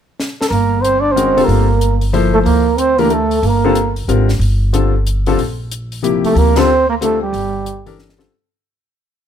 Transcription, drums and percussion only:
0.20 snare
0.41 snare
0.52 open hi-hat
0.85 closed hi-hat
1.17 closed hi-hat
1.38 open hi-hat
1.49 open hi-hat
1.81 closed hi-hat
2.01 open hi-hat
2.14 open hi-hat
2.46 open hi-hat
2.78 closed hi-hat
2.98 open hi-hat
3.10 closed hi-hat
3.31 open hi-hat
3.43 open hi-hat
3.75 closed hi-hat
3.96 open hi-hat
4.09 closed hi-hat
4.29 snare, open hi-hat
4.41 open hi-hat
4.74 closed hi-hat
5.07 closed hi-hat
5.26 open hi-hat
5.39 open hi-hat
5.72 closed hi-hat
5.92 open hi-hat
6.04 closed hi-hat
6.25 open hi-hat
6.36 open hi-hat
6.56 snare, ride
7.02 closed hi-hat
7.34 open hi-hat
7.66 closed hi-hat
7.87 open hi-hat
7.99 snare
8.09 snare
8.19 snare

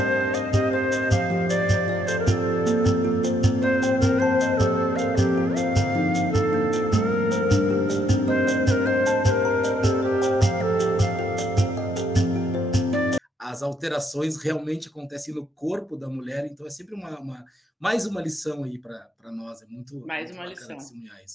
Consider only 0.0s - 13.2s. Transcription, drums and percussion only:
0.34 shekere
0.53 shekere
0.92 shekere
1.11 shekere
1.50 shekere
1.69 shekere
2.08 shekere
2.27 shekere
2.67 shekere
2.86 shekere
3.24 shekere
3.44 shekere
3.83 shekere
4.02 shekere
4.41 shekere
4.60 shekere
4.99 shekere
5.18 shekere
5.57 shekere
5.76 shekere
6.15 shekere
6.35 shekere
6.73 shekere
6.93 shekere
7.32 shekere
7.51 shekere
7.90 shekere
8.09 shekere
8.48 shekere
8.67 shekere
9.06 shekere
9.25 shekere
9.64 shekere
9.84 shekere
10.23 shekere
10.42 shekere
10.80 shekere
11.00 shekere
11.38 shekere
11.57 shekere
11.96 shekere
12.16 shekere
12.74 shekere
13.12 shekere

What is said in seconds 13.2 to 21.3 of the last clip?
as alterações realmente acontecem no corpo da mulher, então é sempre uma, uma mais uma lição aí para nós, é muito mais muito uma lição.